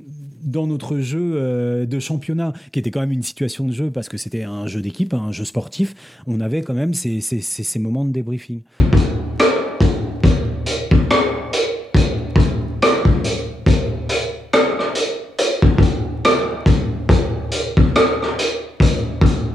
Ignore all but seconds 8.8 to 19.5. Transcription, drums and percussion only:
8.93 kick
8.97 closed hi-hat
9.39 cross-stick, closed hi-hat
9.81 kick, closed hi-hat
10.24 kick, closed hi-hat
10.66 closed hi-hat
10.91 kick
11.10 cross-stick, closed hi-hat
11.53 closed hi-hat
11.94 kick, closed hi-hat
12.36 kick, closed hi-hat
12.82 cross-stick, closed hi-hat
13.05 kick
13.24 closed hi-hat
13.66 kick, closed hi-hat
14.09 closed hi-hat
14.53 cross-stick, closed hi-hat
14.79 cross-stick
14.95 closed hi-hat
15.38 closed hi-hat
15.62 kick
15.78 kick
15.82 closed hi-hat
16.25 cross-stick, closed hi-hat
16.66 kick, closed hi-hat
17.09 kick, closed hi-hat
17.51 closed hi-hat
17.77 kick
17.95 cross-stick, closed hi-hat
18.22 cross-stick
18.39 closed hi-hat
18.80 kick, closed hi-hat
19.21 kick
19.26 closed hi-hat

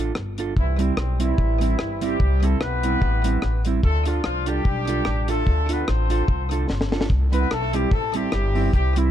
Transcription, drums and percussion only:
0.15 cross-stick
0.38 closed hi-hat
0.57 kick
0.79 closed hi-hat
0.97 cross-stick
1.20 closed hi-hat
1.38 kick
1.61 closed hi-hat
1.79 cross-stick
2.01 closed hi-hat
2.20 kick
2.43 closed hi-hat
2.61 cross-stick
2.83 closed hi-hat
3.02 kick
3.24 closed hi-hat
3.42 cross-stick
3.65 closed hi-hat
3.83 kick
4.05 closed hi-hat
4.24 cross-stick
4.46 closed hi-hat
4.65 kick
4.87 closed hi-hat
5.05 cross-stick
5.28 closed hi-hat
5.47 kick
5.69 closed hi-hat
5.88 cross-stick
6.10 closed hi-hat
6.28 kick
6.51 closed hi-hat
6.70 snare
6.81 snare
6.92 snare
7.01 snare
7.10 kick
7.33 closed hi-hat
7.51 cross-stick
7.73 closed hi-hat
7.91 kick
8.14 closed hi-hat
8.32 cross-stick
8.55 open hi-hat
8.73 kick, hi-hat pedal
8.96 closed hi-hat

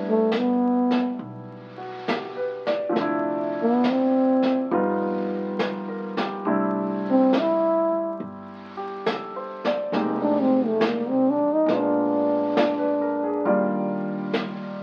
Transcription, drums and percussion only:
0.32 snare, hi-hat pedal
0.91 snare
1.20 brush sweep
2.08 snare, hi-hat pedal
2.67 snare
2.96 brush sweep, snare
3.84 snare, hi-hat pedal
4.42 snare
4.72 brush sweep
5.59 snare, hi-hat pedal
6.17 snare
6.46 brush sweep
7.33 snare, hi-hat pedal
8.19 brush sweep
9.06 snare, hi-hat pedal
9.65 snare
9.93 brush sweep, snare
10.81 snare, hi-hat pedal
11.68 brush sweep, snare
12.57 snare, hi-hat pedal
13.45 brush sweep
14.34 snare, hi-hat pedal

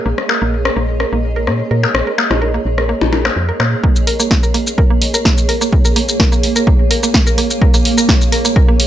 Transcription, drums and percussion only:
0.18 cross-stick
0.29 percussion blips
0.65 cross-stick
1.00 cross-stick
1.47 cross-stick
1.83 percussion blips
1.95 cross-stick
2.18 percussion blips
2.31 cross-stick, percussion blips
2.78 cross-stick
3.01 percussion blips
3.13 percussion blips
3.25 cross-stick, percussion blips
3.60 cross-stick, percussion blips
3.84 kick
3.96 shaker
4.07 open hi-hat
4.20 shaker
4.31 kick, snare
4.43 shaker
4.54 open hi-hat
4.67 shaker
4.78 kick
5.02 open hi-hat
5.14 shaker
5.25 kick, snare
5.38 shaker
5.49 open hi-hat
5.61 shaker
5.73 kick
5.85 shaker
5.96 open hi-hat
6.09 shaker
6.20 kick, snare
6.32 shaker
6.43 open hi-hat
6.56 shaker
6.67 kick
6.91 open hi-hat
7.03 shaker
7.14 kick, snare
7.27 shaker
7.38 open hi-hat
7.50 shaker
7.62 kick
7.74 shaker
7.85 open hi-hat
7.98 shaker
8.09 kick, snare
8.21 shaker
8.32 open hi-hat
8.45 shaker
8.56 kick
8.80 open hi-hat

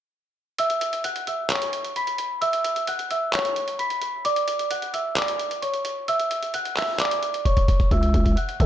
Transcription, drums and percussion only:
0.59 closed hi-hat
0.70 closed hi-hat
0.81 closed hi-hat
0.93 closed hi-hat
1.04 closed hi-hat
1.16 closed hi-hat
1.27 closed hi-hat
1.50 clap, closed hi-hat
1.62 closed hi-hat
1.73 closed hi-hat
1.85 closed hi-hat
1.96 closed hi-hat
2.07 closed hi-hat
2.18 closed hi-hat
2.42 closed hi-hat
2.53 closed hi-hat
2.64 closed hi-hat
2.76 closed hi-hat
2.87 closed hi-hat
2.99 closed hi-hat
3.11 closed hi-hat
3.33 clap, closed hi-hat
3.45 closed hi-hat
3.56 closed hi-hat
3.68 closed hi-hat
3.79 closed hi-hat
3.90 closed hi-hat
4.02 closed hi-hat
4.25 closed hi-hat
4.36 closed hi-hat
4.48 closed hi-hat
4.59 closed hi-hat
4.71 closed hi-hat
4.82 closed hi-hat
4.94 closed hi-hat
5.16 clap, closed hi-hat
5.28 closed hi-hat
5.39 closed hi-hat
5.51 closed hi-hat
5.62 closed hi-hat
5.74 closed hi-hat
5.85 closed hi-hat
6.08 closed hi-hat
6.20 closed hi-hat
6.31 closed hi-hat
6.43 closed hi-hat
6.54 closed hi-hat
6.65 closed hi-hat
6.77 clap, open hi-hat
7.00 clap, closed hi-hat
7.11 closed hi-hat
7.23 closed hi-hat
7.34 closed hi-hat
7.45 kick, closed hi-hat
7.57 kick, closed hi-hat
7.68 kick, closed hi-hat
7.80 kick, closed hi-hat
7.91 kick, closed hi-hat
8.03 closed hi-hat
8.14 kick, closed hi-hat
8.26 kick, closed hi-hat
8.37 closed hi-hat
8.49 closed hi-hat
8.60 kick, closed hi-hat

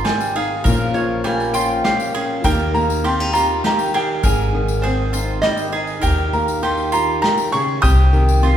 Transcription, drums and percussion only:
0.05 snare, ride
0.21 tambourine
0.36 ride, tambourine
0.65 kick, ride, tambourine
0.81 tambourine
0.95 tambourine
1.24 ride, tambourine
1.40 tambourine
1.54 tambourine
1.85 snare, ride
2.00 tambourine
2.15 ride
2.44 kick, ride, tambourine
2.60 tambourine
2.75 tambourine
2.90 tambourine
3.04 ride, tambourine
3.20 tambourine
3.35 tambourine
3.64 snare, ride
3.79 tambourine
3.94 ride, tambourine
4.23 kick, ride, tambourine
4.68 tambourine
4.83 ride, tambourine
5.14 tambourine
5.28 tambourine
5.43 snare, ride, tambourine
5.57 tambourine
5.74 ride
5.87 tambourine
6.02 kick, ride, tambourine
6.18 tambourine
6.33 tambourine
6.48 tambourine
6.63 ride, tambourine
6.77 tambourine
6.92 tambourine
7.24 snare, ride
7.38 tambourine
7.53 ride, tambourine
7.83 kick, ride, tambourine
7.99 tambourine
8.14 tambourine
8.29 tambourine
8.44 ride, tambourine

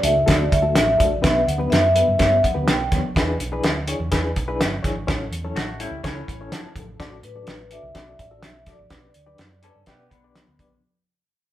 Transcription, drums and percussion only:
0.03 closed hi-hat, muted conga
0.15 low conga
0.28 kick, snare, closed hi-hat
0.52 kick, closed hi-hat
0.75 snare, closed hi-hat, muted conga, high conga
1.00 kick, closed hi-hat, high conga, low conga
1.23 kick, snare, closed hi-hat, low conga
1.49 closed hi-hat, muted conga
1.61 high conga
1.72 snare, closed hi-hat, muted conga
1.96 closed hi-hat
2.07 low conga
2.19 kick, snare, closed hi-hat, muted conga
2.43 kick, closed hi-hat, high conga
2.68 snare, closed hi-hat, muted conga, high conga
2.92 kick, snare, closed hi-hat, muted conga, high conga, low conga
3.15 kick, snare, closed hi-hat, muted conga, low conga
3.40 closed hi-hat
3.53 high conga
3.64 snare, closed hi-hat, muted conga
3.88 closed hi-hat, muted conga
3.99 low conga
4.12 kick, snare, closed hi-hat
4.36 kick, closed hi-hat
4.60 snare, closed hi-hat, high conga
4.84 kick, snare, closed hi-hat, muted conga, high conga, low conga
5.07 kick, snare, closed hi-hat, low conga
5.32 closed hi-hat, muted conga
5.44 high conga
5.56 snare, closed hi-hat
5.80 closed hi-hat, muted conga
5.92 low conga
6.04 kick, snare, closed hi-hat
6.28 kick, closed hi-hat, muted conga
6.52 snare, closed hi-hat, high conga
6.76 kick, closed hi-hat, muted conga, high conga, low conga
7.00 kick, snare, closed hi-hat, muted conga, low conga
7.23 closed hi-hat, muted conga
7.36 high conga
7.47 snare, closed hi-hat
7.71 closed hi-hat, muted conga
7.82 low conga
7.95 kick, snare, closed hi-hat
8.19 kick, closed hi-hat, muted conga
8.43 snare, closed hi-hat, muted conga, high conga
8.66 kick, snare, closed hi-hat, muted conga, high conga, low conga
8.89 kick, snare, closed hi-hat, muted conga, low conga
9.14 closed hi-hat
9.27 high conga
9.38 snare, closed hi-hat, muted conga
9.63 closed hi-hat, muted conga
9.75 low conga
9.86 kick, snare, closed hi-hat
10.11 kick, closed hi-hat
10.35 snare, closed hi-hat, muted conga, high conga
10.59 kick, closed hi-hat, muted conga, high conga, low conga

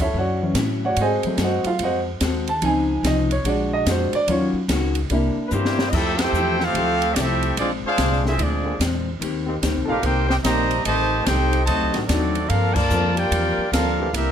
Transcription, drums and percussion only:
0.55 snare, hi-hat pedal, ride
0.96 ride
1.23 ride
1.38 snare, hi-hat pedal, ride
1.64 ride
1.79 ride
2.21 snare, hi-hat pedal, ride
2.47 ride
2.62 ride
3.04 snare, hi-hat pedal, ride
3.31 ride
3.45 ride
3.86 snare, hi-hat pedal, ride
4.13 ride
4.28 ride
4.69 snare, hi-hat pedal, ride
4.95 ride
5.10 ride
5.51 hi-hat pedal
5.65 snare
5.79 snare
5.93 kick, crash
6.19 snare, ride
6.34 hi-hat pedal
6.60 snare
6.75 ride
7.02 ride
7.16 snare, hi-hat pedal, ride
7.43 ride
7.57 ride
7.98 snare, hi-hat pedal, ride
8.12 snare
8.26 snare
8.39 ride
8.81 snare, hi-hat pedal, ride
9.22 ride
9.63 snare, hi-hat pedal, ride
10.03 ride
10.30 snare
10.45 snare, hi-hat pedal, ride
10.71 ride
10.85 ride
11.26 snare, hi-hat pedal, ride
11.53 ride
11.67 ride
11.94 snare, ride
12.09 snare, hi-hat pedal, ride
12.35 ride
12.50 ride
12.76 kick, crash
12.90 hi-hat pedal
13.17 ride
13.32 ride
13.73 snare, hi-hat pedal, ride
14.14 ride

